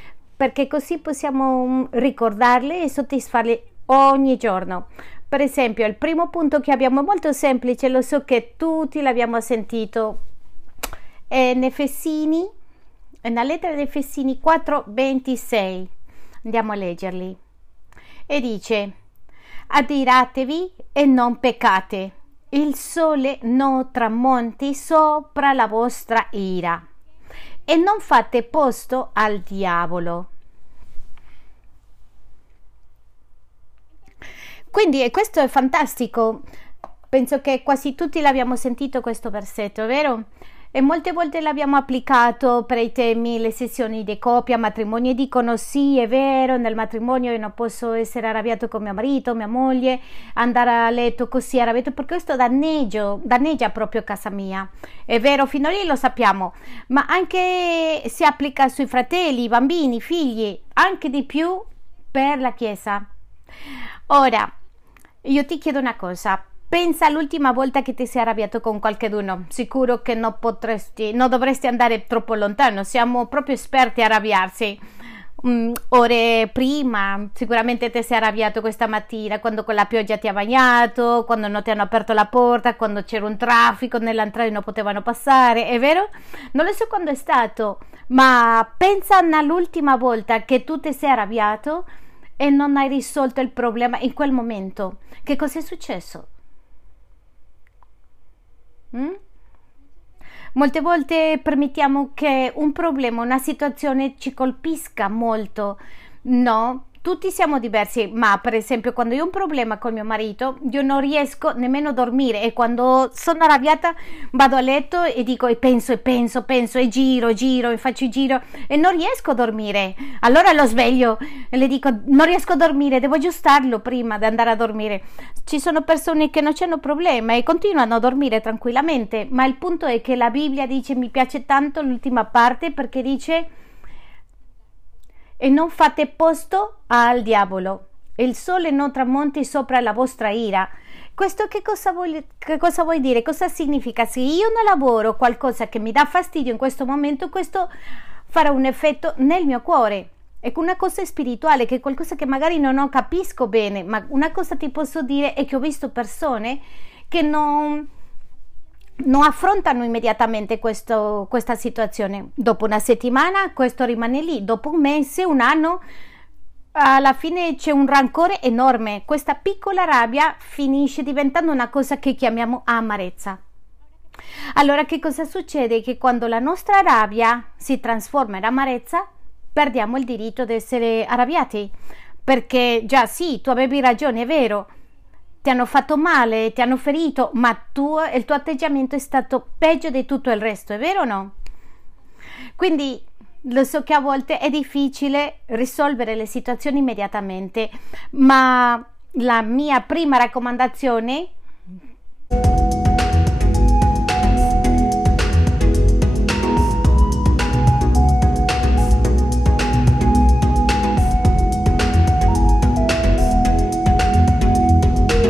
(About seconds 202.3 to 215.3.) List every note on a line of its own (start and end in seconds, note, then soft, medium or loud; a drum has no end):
202.30 211.21 G#3 medium
202.30 202.40 D#4 medium
202.30 204.60 F#4 medium
202.30 211.21 B4 medium
202.30 202.71 F#5 loud
202.30 closed hi-hat soft
202.44 202.62 E1 loud
202.44 202.66 G#3 medium
202.44 202.66 B3 medium
202.44 202.66 E4 medium
202.44 206.81 E4 medium
202.44 202.66 F#4 medium
202.44 202.66 G#4 medium
202.44 kick loud
202.44 closed hi-hat medium
202.58 closed hi-hat soft
202.72 203.23 F#5 loud
202.72 closed hi-hat medium
202.85 202.94 E1 loud
202.85 203.15 G#3 medium
202.85 203.15 B3 medium
202.85 203.15 E4 medium
202.85 203.15 F#4 medium
202.85 203.15 G#4 medium
202.85 kick loud
202.85 closed hi-hat medium
202.99 203.05 E2 medium
202.99 snare medium
202.99 clap loud
202.99 closed hi-hat medium
203.13 203.22 E2 medium
203.13 closed hi-hat soft
203.27 kick loud
203.27 closed hi-hat medium
203.40 203.49 F#1 medium
203.40 203.62 G#3 medium
203.40 203.63 B3 medium
203.40 203.63 E4 medium
203.40 203.63 F#4 medium
203.40 203.63 G#4 medium
203.40 closed hi-hat medium
203.54 203.72 G#1 loud
203.54 204.11 G#5 loud
203.54 closed hi-hat medium
203.68 closed hi-hat medium
203.82 204.04 G#3 medium
203.82 204.04 B3 medium
203.82 204.04 E4 medium
203.82 204.04 F#4 medium
203.82 204.04 B4 medium
203.82 kick loud
203.82 closed hi-hat medium
203.96 closed hi-hat medium
204.09 204.64 F#5 loud
204.09 snare loud
204.09 clap loud
204.09 closed hi-hat medium
204.23 204.32 F#1 medium
204.23 204.45 G#3 medium
204.23 204.45 B3 medium
204.23 204.45 E4 medium
204.23 204.45 F#4 medium
204.23 204.45 B4 medium
204.23 closed hi-hat soft
204.37 204.46 D1 loud
204.37 open hi-hat medium
204.51 204.59 D#1 medium
204.51 closed hi-hat medium
204.64 204.82 E1 loud
204.64 204.86 G#3 medium
204.64 204.86 B3 medium
204.64 204.86 E4 medium
204.64 204.87 F#4 medium
204.64 206.82 G#4 medium
204.64 204.87 G#4 medium
204.64 205.16 F#5 medium
204.64 closed hi-hat medium
204.78 closed hi-hat soft
204.92 closed hi-hat medium
205.05 205.15 E1 loud
205.05 205.35 G#3 medium
205.05 205.35 B3 medium
205.05 205.35 E4 medium
205.05 205.35 F#4 medium
205.05 205.35 G#4 medium
205.05 kick loud
205.05 closed hi-hat medium
205.19 205.25 E2 medium
205.19 snare medium
205.19 clap loud
205.19 closed hi-hat medium
205.33 205.42 E2 loud
205.33 closed hi-hat soft
205.47 kick loud
205.47 closed hi-hat medium
205.61 205.69 F#1 medium
205.61 205.83 G#3 medium
205.61 205.83 B3 medium
205.61 205.83 E4 medium
205.61 205.83 F#4 medium
205.61 205.83 G#4 loud
205.61 closed hi-hat medium
205.74 205.92 F#1 loud
205.74 closed hi-hat medium
205.88 closed hi-hat medium
206.02 206.24 G#3 medium
206.02 206.24 B3 medium
206.02 206.24 E4 medium
206.02 206.24 F#4 medium
206.02 206.24 G#4 loud
206.02 kick loud
206.02 closed hi-hat medium
206.16 closed hi-hat soft
206.29 206.86 A#5 loud
206.29 snare loud
206.29 clap loud
206.29 closed hi-hat loud
206.43 206.65 G#3 medium
206.43 206.65 B3 medium
206.43 206.65 E4 medium
206.43 206.65 F#4 medium
206.43 206.65 G#4 medium
206.43 closed hi-hat soft
206.57 206.75 A#1 medium
206.57 kick medium
206.57 open hi-hat medium
206.71 closed hi-hat soft
206.84 207.02 B1 loud
206.84 207.06 G#3 medium
206.84 207.07 B3 medium
206.84 207.07 D#4 medium
206.84 211.21 D#4 medium
206.84 213.41 F#4 medium
206.84 207.07 F#4 medium
206.84 207.07 G#4 medium
206.84 207.39 B5 loud
206.84 kick loud
206.84 closed hi-hat medium
206.98 closed hi-hat soft
207.12 closed hi-hat medium
207.26 207.35 B1 loud
207.26 207.55 G#3 medium
207.26 207.55 B3 medium
207.26 207.55 D#4 medium
207.26 207.55 F#4 medium
207.26 207.55 G#4 medium
207.26 kick loud
207.26 closed hi-hat medium
207.39 207.45 B2 medium
207.39 207.97 G#5 loud
207.39 snare loud
207.39 clap loud
207.39 closed hi-hat medium
207.53 207.62 B2 loud
207.53 closed hi-hat soft
207.67 kick loud
207.67 closed hi-hat medium
207.81 207.96 B1 medium
207.81 208.03 G#3 medium
207.81 208.03 B3 medium
207.81 208.03 D#4 medium
207.81 208.03 F#4 medium
207.81 208.03 G#4 medium
207.81 closed hi-hat medium
207.95 208.12 C#2 loud
207.95 208.79 F#5 loud
207.95 closed hi-hat medium
208.09 closed hi-hat medium
208.22 208.44 G#3 medium
208.22 208.44 B3 medium
208.22 208.44 D#4 medium
208.22 208.44 F#4 medium
208.22 208.44 G#4 medium
208.22 kick loud
208.22 closed hi-hat medium
208.36 closed hi-hat medium
208.49 snare loud
208.49 clap loud
208.49 closed hi-hat loud
208.63 208.72 B1 medium
208.63 208.85 G#3 medium
208.63 208.85 B3 medium
208.63 208.86 D#4 medium
208.63 208.86 F#4 medium
208.63 208.86 G#4 medium
208.63 closed hi-hat soft
208.77 208.86 A1 medium
208.77 210.99 G#5 loud
208.77 open hi-hat medium
208.91 209.00 A#1 loud
208.91 closed hi-hat soft
209.04 209.22 B1 loud
209.04 209.27 G#3 medium
209.04 209.27 B3 medium
209.04 209.27 D#4 medium
209.04 209.27 F#4 medium
209.04 209.27 G#4 medium
209.04 closed hi-hat medium
209.18 closed hi-hat soft
209.32 closed hi-hat medium
209.46 209.55 B1 loud
209.46 209.75 G#3 medium
209.46 209.75 B3 medium
209.46 209.75 D#4 medium
209.46 209.75 F#4 medium
209.46 209.76 G#4 loud
209.46 kick loud
209.46 closed hi-hat soft
209.59 209.65 B2 soft
209.59 snare medium
209.59 clap loud
209.59 closed hi-hat medium
209.73 209.82 B2 loud
209.73 closed hi-hat soft
209.87 kick loud
209.87 closed hi-hat medium
210.01 210.10 B1 medium
210.01 210.23 G#3 loud
210.01 210.23 B3 medium
210.01 210.23 D#4 medium
210.01 210.23 F#4 medium
210.01 210.23 G#4 loud
210.01 closed hi-hat medium
210.15 210.33 B1 loud
210.15 closed hi-hat medium
210.29 closed hi-hat soft
210.42 210.64 G#3 medium
210.42 210.64 B3 medium
210.42 210.64 D#4 medium
210.42 210.64 F#4 medium
210.42 210.65 G#4 loud
210.42 kick loud
210.42 closed hi-hat medium
210.56 closed hi-hat medium
210.69 snare loud
210.69 clap loud
210.69 closed hi-hat loud
210.83 211.06 G#3 medium
210.83 211.06 B3 medium
210.83 211.06 D#4 medium
210.83 211.06 F#4 medium
210.83 211.06 B4 medium
210.83 closed hi-hat soft
210.97 211.15 D#1 medium
210.97 211.52 F#5 loud
210.97 kick medium
210.97 open hi-hat medium
211.11 closed hi-hat soft
211.24 211.43 E1 loud
211.24 211.47 G#3 medium
211.24 215.29 G#3 medium
211.24 211.47 B3 medium
211.24 215.29 B3 medium
211.24 215.29 E4 medium
211.24 211.47 E4 medium
211.24 211.47 F#4 medium
211.24 211.47 G#4 medium
211.24 kick loud
211.24 closed hi-hat medium
211.39 closed hi-hat soft
211.52 212.30 F#5 loud
211.52 closed hi-hat medium
211.66 211.75 E1 loud
211.66 211.96 G#3 medium
211.66 211.96 B3 medium
211.66 211.96 E4 medium
211.66 211.96 F#4 medium
211.66 211.96 G#4 medium
211.66 kick medium
211.66 closed hi-hat medium
211.79 211.85 E2 medium
211.79 snare medium
211.79 clap loud
211.79 closed hi-hat medium
211.94 212.03 E2 loud
211.94 closed hi-hat soft
212.07 kick loud
212.07 closed hi-hat medium
212.21 212.30 F#1 medium
212.21 212.43 G#3 medium
212.21 212.43 B3 medium
212.21 212.43 E4 medium
212.21 212.43 F#4 medium
212.21 212.43 G#4 medium
212.21 closed hi-hat medium
212.28 212.37 A#5 medium
212.35 212.53 G#1 medium
212.35 212.78 G#5 loud
212.35 closed hi-hat medium
212.49 closed hi-hat soft
212.62 212.84 G#3 medium
212.62 212.85 B3 medium
212.62 212.85 E4 medium
212.62 212.85 F#4 medium
212.62 212.85 A#4 medium
212.62 kick loud
212.62 closed hi-hat medium
212.76 213.19 E5 loud
212.76 closed hi-hat medium
212.89 snare loud
212.89 clap loud
212.89 closed hi-hat loud
213.04 213.13 F#1 medium
213.04 213.26 G#3 medium
213.04 213.26 B3 medium
213.04 213.26 E4 medium
213.04 213.26 F#4 medium
213.04 213.26 B4 medium
213.04 closed hi-hat soft
213.18 213.26 D1 loud
213.18 215.10 F#5 loud
213.18 open hi-hat medium
213.31 213.40 D#1 medium
213.31 closed hi-hat soft
213.45 213.63 E1 loud
213.45 213.67 G#3 medium
213.45 213.67 B3 medium
213.45 213.67 E4 medium
213.45 213.67 F#4 medium
213.45 215.29 G#4 medium
213.45 213.67 G#4 medium
213.45 closed hi-hat medium
213.59 closed hi-hat soft
213.72 closed hi-hat medium
213.86 213.95 E1 medium
213.86 214.16 G#3 medium
213.86 214.16 B3 medium
213.86 214.16 E4 medium
213.86 214.16 F#4 medium
213.86 214.16 G#4 loud
213.86 kick medium
213.86 closed hi-hat medium
213.99 214.06 E2 soft
213.99 snare medium
213.99 clap loud
213.99 closed hi-hat medium
214.14 214.23 E2 loud
214.14 closed hi-hat medium
214.28 kick loud
214.28 closed hi-hat medium
214.41 214.50 F#1 medium
214.41 214.63 G#3 medium
214.41 214.63 B3 medium
214.41 214.63 E4 medium
214.41 214.64 F#4 medium
214.41 214.64 G#4 loud
214.41 closed hi-hat medium
214.55 closed hi-hat medium
214.69 214.78 E2 loud
214.69 closed hi-hat medium
214.83 214.92 E1 loud
214.83 215.05 G#3 medium
214.83 215.05 B3 medium
214.83 215.05 E4 medium
214.83 215.05 F#4 medium
214.83 215.05 G#4 loud
214.83 kick medium
214.83 closed hi-hat medium
214.96 215.05 F#1 loud
214.96 closed hi-hat soft
215.09 215.19 E1 loud
215.09 215.29 A#4 medium
215.09 snare loud
215.09 clap loud
215.09 closed hi-hat loud
215.24 215.29 G#3 medium
215.24 215.29 B3 medium
215.24 215.29 E4 medium
215.24 215.29 F#4 medium
215.24 215.29 G#4 loud
215.24 closed hi-hat soft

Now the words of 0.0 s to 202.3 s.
perché così possiamo mm, ricordarle e soddisfarle ogni giorno. Per esempio, il primo punto che abbiamo è molto semplice, lo so che tutti l'abbiamo sentito, è Nefessini, nella lettera di Fessini 4:26. Andiamo a leggerli. E dice: Adiratevi e non peccate. Il sole non tramonti sopra la vostra ira e non fate posto al diavolo. Quindi questo è fantastico. Penso che quasi tutti l'abbiamo sentito questo versetto, vero? E molte volte l'abbiamo applicato per i temi, le sessioni di coppia, matrimonio e dicono sì, è vero, nel matrimonio io non posso essere arrabbiato con mio marito, mia moglie, andare a letto così arrabbiato perché questo danneggio, danneggia proprio casa mia. È vero, fino lì lo sappiamo, ma anche si applica sui fratelli, bambini, figli, anche di più per la Chiesa. Ora, io ti chiedo una cosa. Pensa all'ultima volta che ti sei arrabbiato con qualcuno. Sicuro che non potresti, non dovresti andare troppo lontano. Siamo proprio esperti a arrabbiarsi. Mm, ore prima, sicuramente ti sei arrabbiato questa mattina quando con la pioggia ti ha bagnato, quando non ti hanno aperto la porta, quando c'era un traffico nell'entrata e non potevano passare, è vero? Non lo so quando è stato, ma pensa all'ultima volta che tu ti sei arrabbiato e non hai risolto il problema in quel momento. Che cosa è successo? Mm? Molte volte permettiamo che un problema, una situazione ci colpisca molto. No, tutti siamo diversi, ma per esempio quando io ho un problema con mio marito, io non riesco nemmeno a dormire e quando sono arrabbiata vado a letto e dico e penso e penso, penso e giro, giro e faccio giro e non riesco a dormire. Allora lo sveglio e le dico non riesco a dormire, devo aggiustarlo prima di andare a dormire. Ci sono persone che non hanno problema e continuano a dormire tranquillamente, ma il punto è che la Bibbia dice mi piace tanto l'ultima parte perché dice e non fate posto al diavolo. Il sole non tramonti sopra la vostra ira. Questo che cosa, vuol, che cosa vuol dire? Cosa significa? Se io non lavoro qualcosa che mi dà fastidio in questo momento, questo farà un effetto nel mio cuore. È una cosa spirituale, che è qualcosa che magari non capisco bene, ma una cosa ti posso dire è che ho visto persone che non, non affrontano immediatamente questo, questa situazione. Dopo una settimana questo rimane lì, dopo un mese, un anno, alla fine c'è un rancore enorme. Questa piccola rabbia finisce diventando una cosa che chiamiamo amarezza. Allora che cosa succede? Che quando la nostra rabbia si trasforma in amarezza, perdiamo il diritto di essere arrabbiati perché già sì, tu avevi ragione, è vero, ti hanno fatto male, ti hanno ferito, ma tu, il tuo atteggiamento è stato peggio di tutto il resto, è vero o no? Quindi lo so che a volte è difficile risolvere le situazioni immediatamente, ma la mia prima raccomandazione